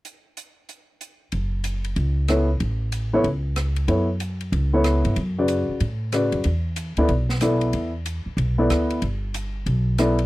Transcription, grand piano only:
X:1
M:4/4
L:1/8
Q:"Swing" 1/4=187
K:F#phr
V:1 name="Grand piano"
z8 | z6 [B,EAc] z | z3 [B,EAc] z4 | [B,EAc] z4 [B,EAc]3 |
z [C,FBd]3 z2 [C,FBd]2 | z3 [B,EAd] z2 [B,EAd]2- | [B,EAd] z4 [B,EAd]3 | z6 [B,EAd] z |]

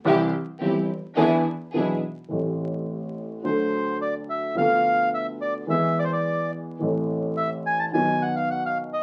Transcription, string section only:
X:1
M:4/4
L:1/8
Q:1/4=106
K:Ephr
V:1 name="String section"
[CEG] z [CEG] z [DE^G] z [DEG] z | [K:Am] z8 | z8 | z8 |]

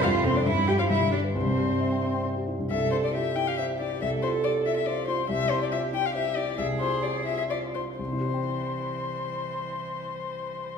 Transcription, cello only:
X:1
M:3/4
L:1/16
Q:1/4=134
K:C
V:1 name="Cello"
F2 C D E2 G F E2 D2 | C8 z4 | A4 G8 | A8 F4 |
G12 | _A8 F2 z2 | E,12- | E,12 |]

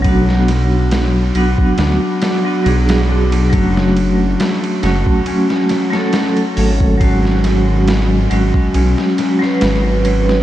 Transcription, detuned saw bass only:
X:1
M:4/4
L:1/8
Q:"Swing 16ths" 1/4=69
K:F#m
V:1 name="Detuned saw bass" clef=bass
B,,,3 B,,, D,, z B,,,2 | F,,,2 z F,,, z3 G,,,- | G,,,3 G,,, B,,, z G,,,2 |]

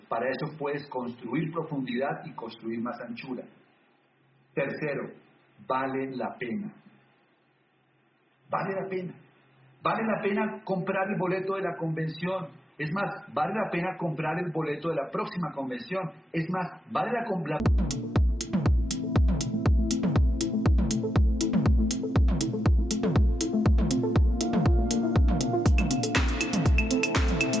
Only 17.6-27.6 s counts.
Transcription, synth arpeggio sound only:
X:1
M:4/4
L:1/16
Q:1/4=120
K:Aphr
V:1 name="Synth arpeggio sound"
A, A, C A z2 E A, E A, A, A A, z E A, | A, A, C A z2 E A, E A, A, A A, z E A, | A, A, C A z2 E A, F A, A, A A, z E A, | A, A, C A z2 E A, F A, B, E C z C F |
A, A, C A z2 E A, A, A, C A z2 E A, |]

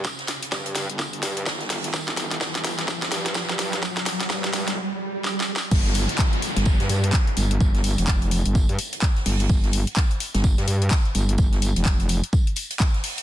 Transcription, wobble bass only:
X:1
M:4/4
L:1/16
Q:"Swing 16ths" 1/4=127
K:Fdor
V:1 name="Wobble bass" clef=bass
z4 G,,3 G,,,3 G,,2 G,,,2 G,,,2 | G,,,4 G,,, G,,,2 G,,,3 G,,2 G,,4 | z4 G,,3 G,,, z8 | G,,,3 z4 G,,,2 G,, G,,2 z2 G,,,2 |
G,,,3 F,,,4 G,,,2 G,, z4 G,,,2 | G,,,3 z4 G,,,2 G,, G,,2 z2 G,,,2 | G,,,3 F,,,4 z8 z |]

